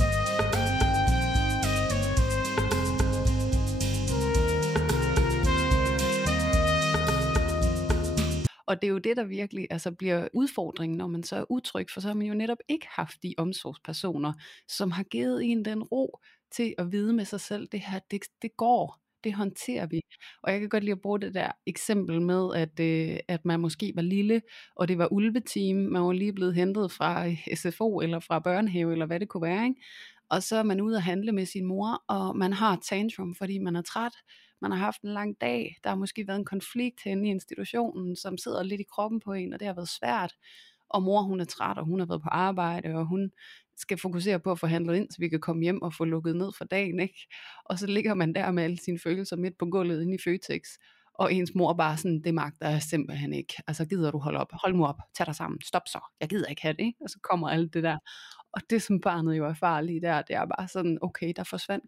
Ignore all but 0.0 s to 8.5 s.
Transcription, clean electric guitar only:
0, 0, Header, 1, 2, 480
1, 0, Start_track
1, 0, Key_signature, -3, "major"
1, 0, Tempo, 544959
1, 1911, Time_signature, 4, 2, 24, 8
1, 7459, End_track
2, 0, Start_track
2, 0, Title_t, "Clean electric guitar"
2, 0, Program_c, 0, 27
2, 0, Note_on_c, 0, 44, 90
2, 0, Note_on_c, 0, 55, 65
2, 0, Note_on_c, 0, 63, 66
2, 231, Note_off_c, 0, 55, 0
2, 234, Note_on_c, 0, 55, 62
2, 475, Note_on_c, 0, 58, 63
2, 590, Note_off_c, 0, 58, 0
2, 590, Note_on_c, 0, 60, 56
2, 704, Note_off_c, 0, 63, 0
2, 707, Note_on_c, 0, 63, 72
2, 941, Note_off_c, 0, 60, 0
2, 952, Note_on_c, 0, 60, 65
2, 1184, Note_off_c, 0, 63, 0
2, 1187, Note_on_c, 0, 63, 67
2, 1427, Note_off_c, 0, 55, 0
2, 1431, Note_on_c, 0, 55, 63
2, 1666, Note_off_c, 0, 60, 0
2, 1669, Note_on_c, 0, 58, 62
2, 1789, Note_off_c, 0, 58, 0
2, 1789, Note_on_c, 0, 60, 57
2, 1897, Note_off_c, 0, 44, 0
2, 1908, Note_on_c, 0, 44, 83
2, 2146, Note_off_c, 0, 55, 0
2, 2149, Note_on_c, 0, 55, 65
2, 2378, Note_off_c, 0, 60, 0
2, 2388, Note_on_c, 0, 60, 61
2, 2629, Note_off_c, 0, 63, 0
2, 2633, Note_on_c, 0, 63, 68
2, 2868, Note_off_c, 0, 60, 0
2, 2872, Note_on_c, 0, 60, 72
2, 3107, Note_off_c, 0, 63, 0
2, 3111, Note_on_c, 0, 63, 64
2, 3350, Note_off_c, 0, 55, 0
2, 3353, Note_on_c, 0, 55, 66
2, 3592, Note_off_c, 0, 60, 0
2, 3596, Note_on_c, 0, 60, 61
2, 3830, Note_off_c, 0, 44, 0
2, 3832, Note_on_c, 0, 51, 85
2, 4073, Note_off_c, 0, 55, 0
2, 4076, Note_on_c, 0, 55, 61
2, 4313, Note_off_c, 0, 60, 0
2, 4316, Note_on_c, 0, 60, 66
2, 4550, Note_off_c, 0, 63, 0
2, 4554, Note_on_c, 0, 65, 69
2, 4793, Note_off_c, 0, 60, 0
2, 4796, Note_on_c, 0, 60, 67
2, 5030, Note_off_c, 0, 65, 0
2, 5033, Note_on_c, 0, 63, 70
2, 5154, Note_off_c, 0, 63, 0
2, 5154, Note_on_c, 0, 65, 63
2, 5263, Note_off_c, 0, 55, 0
2, 5274, Note_on_c, 0, 55, 65
2, 5514, Note_off_c, 0, 60, 0
2, 5517, Note_on_c, 0, 60, 62
2, 5743, Note_off_c, 0, 51, 0
2, 5753, Note_on_c, 0, 51, 86
2, 5980, Note_off_c, 0, 55, 0
2, 5991, Note_on_c, 0, 55, 64
2, 6232, Note_off_c, 0, 60, 0
2, 6235, Note_on_c, 0, 60, 65
2, 6463, Note_off_c, 0, 65, 0
2, 6473, Note_on_c, 0, 65, 66
2, 6709, Note_off_c, 0, 60, 0
2, 6712, Note_on_c, 0, 60, 66
2, 6947, Note_off_c, 0, 65, 0
2, 6951, Note_on_c, 0, 65, 67
2, 7183, Note_off_c, 0, 55, 0
2, 7194, Note_on_c, 0, 55, 66
2, 7431, Note_off_c, 0, 60, 0
2, 7459, Note_off_c, 0, 51, 0
2, 7459, Note_off_c, 0, 55, 0
2, 7459, Note_off_c, 0, 65, 0
2, 7459, End_track
0, 0, End_of_file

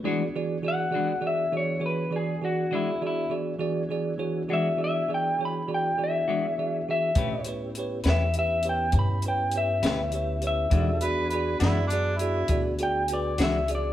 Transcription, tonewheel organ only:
0, 0, Header, 1, 2, 480
1, 0, Start_track
1, 0, Tempo, 593472
1, 27, Time_signature, 12, 3, 24, 8
1, 11260, End_track
2, 0, Start_track
2, 0, Title_t, "Tonewheel organ"
2, 0, Program_c, 0, 16
2, 22, Note_on_c, 0, 62, 55
2, 23, Note_on_c, 0, 66, 57
2, 24, Note_on_c, 0, 52, 53
2, 27, Note_on_c, 0, 59, 54
2, 28, Note_on_c, 0, 68, 54
2, 2880, Note_off_c, 0, 62, 0
2, 2880, Note_off_c, 0, 66, 0
2, 2881, Note_off_c, 0, 52, 0
2, 2882, Note_off_c, 0, 59, 0
2, 2883, Note_off_c, 0, 68, 0
2, 2902, Note_on_c, 0, 66, 53
2, 2903, Note_on_c, 0, 59, 55
2, 2905, Note_on_c, 0, 68, 54
2, 2906, Note_on_c, 0, 62, 57
2, 2908, Note_on_c, 0, 64, 50
2, 5757, Note_off_c, 0, 59, 0
2, 5757, Note_off_c, 0, 66, 0
2, 5758, Note_off_c, 0, 68, 0
2, 5759, Note_off_c, 0, 62, 0
2, 5759, Note_off_c, 0, 64, 0
2, 5797, Note_on_c, 0, 68, 50
2, 5800, Note_on_c, 0, 62, 50
2, 5802, Note_on_c, 0, 60, 47
2, 5805, Note_on_c, 0, 65, 48
2, 6033, Note_off_c, 0, 68, 0
2, 6035, Note_off_c, 0, 62, 0
2, 6036, Note_off_c, 0, 60, 0
2, 6037, Note_off_c, 0, 65, 0
2, 6040, Note_on_c, 0, 64, 54
2, 6041, Note_on_c, 0, 67, 54
2, 6043, Note_on_c, 0, 59, 56
2, 6043, Note_on_c, 0, 61, 57
2, 8645, Note_off_c, 0, 64, 0
2, 8646, Note_off_c, 0, 67, 0
2, 8647, Note_off_c, 0, 59, 0
2, 8647, Note_off_c, 0, 61, 0
2, 8670, Note_on_c, 0, 69, 49
2, 8673, Note_on_c, 0, 60, 47
2, 8674, Note_on_c, 0, 63, 53
2, 8675, Note_on_c, 0, 67, 51
2, 8908, Note_off_c, 0, 69, 0
2, 8910, Note_off_c, 0, 60, 0
2, 8910, Note_off_c, 0, 63, 0
2, 8910, Note_off_c, 0, 67, 0
2, 8912, Note_on_c, 0, 62, 53
2, 8913, Note_on_c, 0, 66, 53
2, 8916, Note_on_c, 0, 59, 56
2, 8919, Note_on_c, 0, 68, 56
2, 11260, Note_off_c, 0, 59, 0
2, 11260, Note_off_c, 0, 62, 0
2, 11260, Note_off_c, 0, 66, 0
2, 11260, Note_off_c, 0, 68, 0
2, 11260, End_track
0, 0, End_of_file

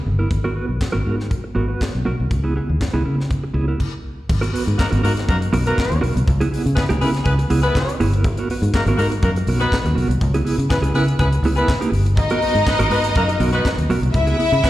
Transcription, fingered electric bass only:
0, 0, Header, 1, 2, 480
1, 0, Start_track
1, 0, Key_signature, 5, "minor"
1, 0, Tempo, 497512
1, 299, Time_signature, 4, 2, 24, 8
1, 5098, Tempo, 491803
1, 14283, End_track
2, 0, Start_track
2, 0, Title_t, "Fingered electric bass"
2, 0, Program_c, 0, 33
2, 58, Note_on_c, 0, 31, 87
2, 238, Note_off_c, 0, 31, 0
2, 299, Note_on_c, 0, 32, 101
2, 574, Note_off_c, 0, 32, 0
2, 664, Note_on_c, 0, 35, 71
2, 750, Note_off_c, 0, 35, 0
2, 913, Note_on_c, 0, 32, 94
2, 996, Note_off_c, 0, 32, 0
2, 1025, Note_on_c, 0, 44, 94
2, 1299, Note_off_c, 0, 44, 0
2, 1502, Note_on_c, 0, 32, 88
2, 1682, Note_off_c, 0, 32, 0
2, 1880, Note_on_c, 0, 35, 75
2, 1962, Note_off_c, 0, 35, 0
2, 1994, Note_on_c, 0, 35, 75
2, 2086, Note_off_c, 0, 35, 0
2, 2120, Note_on_c, 0, 36, 78
2, 2202, Note_off_c, 0, 36, 0
2, 2229, Note_on_c, 0, 37, 91
2, 2502, Note_off_c, 0, 37, 0
2, 2599, Note_on_c, 0, 39, 80
2, 2681, Note_off_c, 0, 39, 0
2, 2837, Note_on_c, 0, 37, 99
2, 2920, Note_off_c, 0, 37, 0
2, 2946, Note_on_c, 0, 49, 79
2, 3220, Note_off_c, 0, 49, 0
2, 3416, Note_on_c, 0, 37, 98
2, 3599, Note_off_c, 0, 37, 0
2, 4147, Note_on_c, 0, 32, 104
2, 4324, Note_off_c, 0, 32, 0
2, 4507, Note_on_c, 0, 44, 97
2, 4592, Note_off_c, 0, 44, 0
2, 4750, Note_on_c, 0, 32, 106
2, 4833, Note_off_c, 0, 32, 0
2, 4854, Note_on_c, 0, 44, 98
2, 5034, Note_off_c, 0, 44, 0
2, 5100, Note_on_c, 0, 42, 91
2, 5279, Note_off_c, 0, 42, 0
2, 5338, Note_on_c, 0, 35, 100
2, 5518, Note_off_c, 0, 35, 0
2, 5707, Note_on_c, 0, 39, 89
2, 5792, Note_off_c, 0, 39, 0
2, 5818, Note_on_c, 0, 35, 80
2, 5914, Note_off_c, 0, 35, 0
2, 5949, Note_on_c, 0, 36, 87
2, 6033, Note_off_c, 0, 36, 0
2, 6065, Note_on_c, 0, 37, 106
2, 6243, Note_off_c, 0, 37, 0
2, 6438, Note_on_c, 0, 49, 114
2, 6519, Note_off_c, 0, 49, 0
2, 6680, Note_on_c, 0, 37, 110
2, 6761, Note_off_c, 0, 37, 0
2, 6795, Note_on_c, 0, 49, 105
2, 6970, Note_off_c, 0, 49, 0
2, 7027, Note_on_c, 0, 37, 98
2, 7205, Note_off_c, 0, 37, 0
2, 7266, Note_on_c, 0, 37, 101
2, 7444, Note_off_c, 0, 37, 0
2, 7752, Note_on_c, 0, 31, 90
2, 7984, Note_off_c, 0, 31, 0
2, 7984, Note_on_c, 0, 32, 114
2, 8163, Note_off_c, 0, 32, 0
2, 8353, Note_on_c, 0, 44, 106
2, 8437, Note_off_c, 0, 44, 0
2, 8588, Note_on_c, 0, 32, 114
2, 8674, Note_off_c, 0, 32, 0
2, 8702, Note_on_c, 0, 44, 108
2, 8882, Note_off_c, 0, 44, 0
2, 8946, Note_on_c, 0, 42, 98
2, 9125, Note_off_c, 0, 42, 0
2, 9183, Note_on_c, 0, 35, 105
2, 9363, Note_off_c, 0, 35, 0
2, 9550, Note_on_c, 0, 39, 80
2, 9635, Note_off_c, 0, 39, 0
2, 9665, Note_on_c, 0, 35, 85
2, 9760, Note_off_c, 0, 35, 0
2, 9785, Note_on_c, 0, 36, 89
2, 9872, Note_off_c, 0, 36, 0
2, 9911, Note_on_c, 0, 37, 123
2, 10088, Note_off_c, 0, 37, 0
2, 10267, Note_on_c, 0, 49, 106
2, 10353, Note_off_c, 0, 49, 0
2, 10497, Note_on_c, 0, 37, 107
2, 10587, Note_off_c, 0, 37, 0
2, 10616, Note_on_c, 0, 49, 95
2, 10798, Note_off_c, 0, 49, 0
2, 10871, Note_on_c, 0, 37, 106
2, 11048, Note_off_c, 0, 37, 0
2, 11092, Note_on_c, 0, 37, 95
2, 11276, Note_off_c, 0, 37, 0
2, 11570, Note_on_c, 0, 31, 91
2, 11825, Note_off_c, 0, 31, 0
2, 11825, Note_on_c, 0, 32, 114
2, 12004, Note_off_c, 0, 32, 0
2, 12188, Note_on_c, 0, 44, 90
2, 12273, Note_off_c, 0, 44, 0
2, 12428, Note_on_c, 0, 32, 115
2, 12513, Note_off_c, 0, 32, 0
2, 12528, Note_on_c, 0, 44, 102
2, 12713, Note_off_c, 0, 44, 0
2, 12783, Note_on_c, 0, 42, 92
2, 12962, Note_off_c, 0, 42, 0
2, 13022, Note_on_c, 0, 35, 109
2, 13201, Note_off_c, 0, 35, 0
2, 13386, Note_on_c, 0, 39, 79
2, 13472, Note_off_c, 0, 39, 0
2, 13499, Note_on_c, 0, 35, 81
2, 13596, Note_off_c, 0, 35, 0
2, 13623, Note_on_c, 0, 36, 93
2, 13710, Note_off_c, 0, 36, 0
2, 13745, Note_on_c, 0, 37, 119
2, 13923, Note_off_c, 0, 37, 0
2, 14114, Note_on_c, 0, 49, 116
2, 14196, Note_off_c, 0, 49, 0
2, 14283, End_track
0, 0, End_of_file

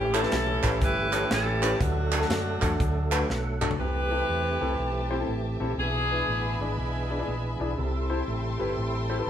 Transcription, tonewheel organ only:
0, 0, Header, 1, 2, 480
1, 0, Start_track
1, 0, Tempo, 497100
1, 1744, Time_signature, 4, 2, 24, 8
1, 8977, End_track
2, 0, Start_track
2, 0, Title_t, "Tonewheel organ"
2, 0, Program_c, 0, 16
2, 0, Note_on_c, 0, 52, 69
2, 0, Note_on_c, 0, 57, 60
2, 0, Note_on_c, 0, 61, 61
2, 0, Note_on_c, 0, 67, 76
2, 1706, Note_off_c, 0, 52, 0
2, 1706, Note_off_c, 0, 57, 0
2, 1707, Note_off_c, 0, 61, 0
2, 1708, Note_off_c, 0, 67, 0
2, 1741, Note_on_c, 0, 69, 74
2, 1743, Note_on_c, 0, 54, 64
2, 1743, Note_on_c, 0, 62, 58
2, 1744, Note_on_c, 0, 57, 63
2, 3009, Note_on_c, 0, 79, 73
2, 3168, Note_off_c, 0, 79, 0
2, 3180, Note_on_c, 0, 78, 68
2, 3468, Note_off_c, 0, 78, 0
2, 3491, Note_on_c, 0, 74, 62
2, 3621, Note_off_c, 0, 69, 0
2, 3622, Note_off_c, 0, 54, 0
2, 3622, Note_off_c, 0, 62, 0
2, 3623, Note_off_c, 0, 57, 0
2, 3649, Note_off_c, 0, 74, 0
2, 3663, Note_on_c, 0, 67, 63
2, 3664, Note_on_c, 0, 60, 51
2, 3666, Note_on_c, 0, 57, 52
2, 3667, Note_on_c, 0, 52, 58
2, 5546, Note_off_c, 0, 60, 0
2, 5546, Note_off_c, 0, 67, 0
2, 5547, Note_off_c, 0, 52, 0
2, 5547, Note_off_c, 0, 57, 0
2, 5580, Note_on_c, 0, 52, 55
2, 5580, Note_on_c, 0, 62, 52
2, 5585, Note_on_c, 0, 68, 62
2, 5586, Note_on_c, 0, 59, 49
2, 7468, Note_off_c, 0, 52, 0
2, 7468, Note_off_c, 0, 62, 0
2, 7470, Note_off_c, 0, 68, 0
2, 7471, Note_off_c, 0, 59, 0
2, 7504, Note_on_c, 0, 69, 79
2, 7507, Note_on_c, 0, 55, 67
2, 7508, Note_on_c, 0, 60, 64
2, 7510, Note_on_c, 0, 64, 59
2, 8781, Note_on_c, 0, 72, 53
2, 8944, Note_off_c, 0, 72, 0
2, 8977, Note_off_c, 0, 55, 0
2, 8977, Note_off_c, 0, 60, 0
2, 8977, Note_off_c, 0, 64, 0
2, 8977, Note_off_c, 0, 69, 0
2, 8977, End_track
0, 0, End_of_file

